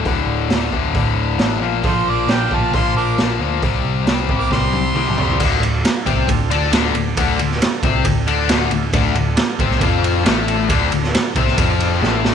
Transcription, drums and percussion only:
0.05 kick, open hi-hat
0.50 snare, open hi-hat
0.72 kick
0.95 kick, open hi-hat
1.39 snare, open hi-hat
1.83 kick, open hi-hat
2.28 snare, open hi-hat
2.51 kick
2.73 kick, open hi-hat
3.18 snare, open hi-hat
3.62 kick, open hi-hat
4.07 snare, open hi-hat
4.29 kick
4.51 kick, snare
4.73 high tom
4.96 mid tom
5.07 mid tom
5.18 floor tom
5.30 floor tom
5.40 kick, crash
5.63 ride
5.85 snare, ride
6.06 kick, ride
6.28 kick, ride
6.51 ride
6.73 snare, ride
6.95 ride
7.17 kick, ride
7.39 ride
7.51 snare
7.62 snare, ride
7.83 kick, ride
8.05 kick, ride
8.28 ride
8.49 snare, ride
8.71 ride
8.93 kick, ride
9.15 ride
9.37 snare, ride
9.59 kick, ride
9.71 snare
9.81 kick, ride
10.04 ride
10.26 snare, ride
10.48 ride
10.69 kick, ride
10.92 ride
11.04 snare
11.14 snare, ride
11.36 kick, ride
11.48 snare
11.58 kick, ride
11.80 ride
12.03 snare
12.25 snare

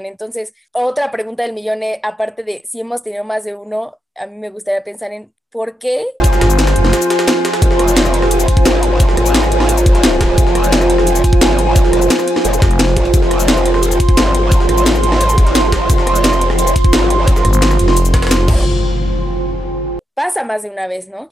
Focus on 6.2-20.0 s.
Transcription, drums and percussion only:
6.24 kick, closed hi-hat, shaker
6.33 snare, shaker
6.41 cross-stick, snare, closed hi-hat
6.50 shaker
6.59 snare, closed hi-hat, shaker
6.67 cross-stick, snare, closed hi-hat, shaker
6.76 closed hi-hat
6.85 cross-stick, snare, closed hi-hat
6.93 snare, closed hi-hat, shaker
7.02 closed hi-hat, shaker
7.10 snare, closed hi-hat, shaker
7.19 snare, closed hi-hat
7.28 snare, closed hi-hat, shaker
7.45 snare, closed hi-hat, shaker
7.53 snare, closed hi-hat
7.62 kick, closed hi-hat, shaker
7.71 snare
7.79 cross-stick, closed hi-hat
7.88 shaker
7.97 snare, closed hi-hat, shaker
8.05 cross-stick, shaker
8.14 closed hi-hat
8.22 cross-stick, snare
8.31 closed hi-hat, shaker
8.40 closed hi-hat, shaker
8.48 kick, closed hi-hat, shaker
8.57 kick, closed hi-hat
8.65 snare, closed hi-hat, shaker
8.83 closed hi-hat
9.00 kick, closed hi-hat, shaker
9.09 snare
9.17 cross-stick, closed hi-hat
9.26 shaker
9.34 snare, closed hi-hat, shaker
9.43 cross-stick, snare, shaker
9.52 closed hi-hat
9.60 cross-stick, snare
9.69 closed hi-hat, shaker
9.78 closed hi-hat, shaker
9.86 kick, closed hi-hat, shaker
9.95 snare, closed hi-hat
10.03 snare, closed hi-hat, shaker
10.21 kick, snare, closed hi-hat
10.38 kick, closed hi-hat, shaker
10.47 snare
10.55 cross-stick, closed hi-hat
10.64 shaker
10.72 snare, closed hi-hat, shaker
10.81 cross-stick, shaker
10.90 closed hi-hat
10.98 cross-stick, snare
11.07 closed hi-hat, shaker
11.16 closed hi-hat, shaker
11.24 kick, closed hi-hat, shaker
11.33 kick, closed hi-hat
11.41 snare, closed hi-hat, shaker
11.59 closed hi-hat
11.76 kick, closed hi-hat, shaker
11.85 snare
11.93 cross-stick, closed hi-hat
12.02 shaker
12.10 snare, closed hi-hat, shaker
12.19 cross-stick, snare, shaker
12.28 closed hi-hat
12.36 cross-stick, snare
12.45 closed hi-hat, shaker
12.53 closed hi-hat, shaker
12.62 kick, snare, closed hi-hat, shaker
12.71 closed hi-hat
12.79 snare, closed hi-hat, shaker
12.88 snare
12.97 kick, closed hi-hat
13.05 closed hi-hat
13.14 kick, closed hi-hat, shaker
13.22 snare
13.31 cross-stick, closed hi-hat
13.40 shaker
13.48 snare, closed hi-hat, shaker
13.57 cross-stick, shaker
13.66 closed hi-hat
13.74 cross-stick, snare
13.83 closed hi-hat, shaker
13.91 closed hi-hat, shaker
14.00 kick, closed hi-hat, shaker
14.09 kick, closed hi-hat
14.17 snare, closed hi-hat, shaker
14.35 closed hi-hat
14.52 kick, closed hi-hat, shaker
14.60 snare
14.69 cross-stick, closed hi-hat
14.78 shaker
14.86 snare, closed hi-hat, shaker
14.95 cross-stick, snare, shaker
15.03 closed hi-hat
15.12 cross-stick, snare
15.21 closed hi-hat, shaker
15.29 closed hi-hat, shaker
15.38 kick, closed hi-hat, shaker
15.47 snare, closed hi-hat
15.55 snare, closed hi-hat, shaker
15.72 kick, snare, closed hi-hat
15.90 kick, closed hi-hat, shaker
15.98 snare
16.07 cross-stick, closed hi-hat
16.16 shaker
16.24 snare, closed hi-hat, shaker
16.33 cross-stick, shaker
16.41 closed hi-hat
16.50 cross-stick, snare
16.59 closed hi-hat, shaker
16.67 closed hi-hat, shaker
16.76 kick, closed hi-hat, shaker
16.84 kick, closed hi-hat
16.93 snare, closed hi-hat, shaker
17.10 closed hi-hat
17.28 kick, closed hi-hat, shaker
17.36 snare, shaker
17.45 cross-stick, closed hi-hat
17.53 shaker
17.62 snare, closed hi-hat, shaker
17.71 cross-stick, snare, shaker
17.79 closed hi-hat
17.88 cross-stick, snare
17.97 closed hi-hat, shaker
18.05 closed hi-hat, shaker
18.14 kick, snare, closed hi-hat, shaker
18.22 snare, closed hi-hat
18.27 snare, closed hi-hat
18.31 snare, closed hi-hat, shaker
18.48 kick, crash

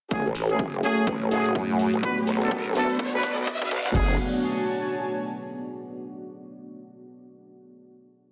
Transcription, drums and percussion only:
0.11 kick, closed hi-hat, shaker
0.26 shaker
0.35 open hi-hat, shaker
0.50 closed hi-hat, shaker
0.59 kick, closed hi-hat, shaker
0.74 shaker
0.83 open hi-hat, shaker
0.98 closed hi-hat, shaker
1.07 kick, closed hi-hat, shaker
1.22 shaker
1.31 open hi-hat, shaker
1.46 closed hi-hat, shaker
1.55 kick, closed hi-hat, shaker
1.70 shaker
1.79 open hi-hat, shaker
1.94 closed hi-hat, shaker
2.03 kick, closed hi-hat, shaker
2.18 shaker
2.27 open hi-hat, shaker
2.42 closed hi-hat, shaker
2.51 kick, closed hi-hat, shaker
2.66 shaker
2.75 open hi-hat, shaker
2.90 closed hi-hat, shaker
2.99 kick, closed hi-hat, shaker
3.14 shaker
3.23 kick, open hi-hat, shaker
3.38 closed hi-hat, shaker
3.47 kick, closed hi-hat, shaker
3.62 kick, shaker
3.71 kick, open hi-hat, shaker
3.86 kick, closed hi-hat, shaker
3.95 kick, crash

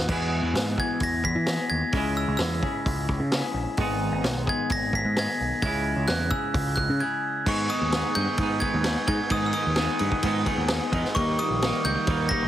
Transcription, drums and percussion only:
0.09 kick, crash
0.55 snare, open hi-hat
0.78 kick
1.00 kick, open hi-hat
1.24 kick
1.46 snare, open hi-hat
1.92 kick, open hi-hat
2.39 snare, open hi-hat
2.63 kick
2.86 kick, open hi-hat
3.09 kick
3.32 snare, open hi-hat
3.77 kick, open hi-hat
4.24 snare, open hi-hat
4.47 kick
4.70 kick, open hi-hat
4.93 kick
5.17 snare, open hi-hat
5.62 kick, open hi-hat
6.08 snare, open hi-hat
6.31 kick
6.54 kick, open hi-hat
6.77 kick
7.46 kick, crash
7.70 ride
7.92 snare, ride
8.15 ride
8.38 kick, ride
8.61 kick, ride
8.84 snare, ride
9.07 kick, ride
9.30 kick, ride
9.53 ride
9.76 snare, ride
9.99 ride
10.12 kick
10.23 kick, ride
10.46 kick, ride
10.68 snare, ride
10.93 kick, ride
11.05 snare
11.16 kick, ride
11.39 ride
11.62 snare, ride
11.86 ride
12.07 kick, ride
12.31 kick, ride

